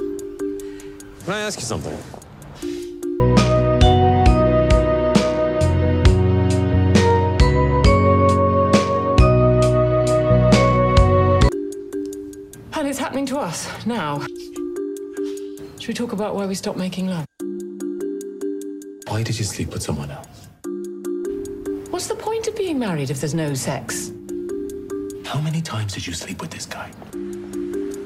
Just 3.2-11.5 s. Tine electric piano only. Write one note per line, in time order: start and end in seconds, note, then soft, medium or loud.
3.20 3.77 B2 medium
3.20 4.16 B3 medium
3.20 4.17 D#4 medium
3.20 4.17 F#4 medium
4.25 5.95 B3 medium
4.25 5.96 D#4 medium
4.25 5.96 F4 medium
6.03 7.74 A#2 medium
6.03 7.75 C#4 medium
6.03 7.75 F#4 medium
7.83 9.18 A#3 medium
7.83 9.18 C#4 medium
7.83 9.19 G#4 medium
9.17 10.49 B2 medium
9.17 10.88 B3 medium
9.17 10.88 D#4 medium
9.17 10.89 F#4 medium
11.41 11.49 B3 medium
11.41 11.49 D#4 medium
11.41 11.49 G#4 medium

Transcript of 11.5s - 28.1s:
And it's happening to us now. Should we talk about why we stopped making love? Why did you sleep with someone else? What's the point of being married if there's no sex? How many times did you sleep with this guy?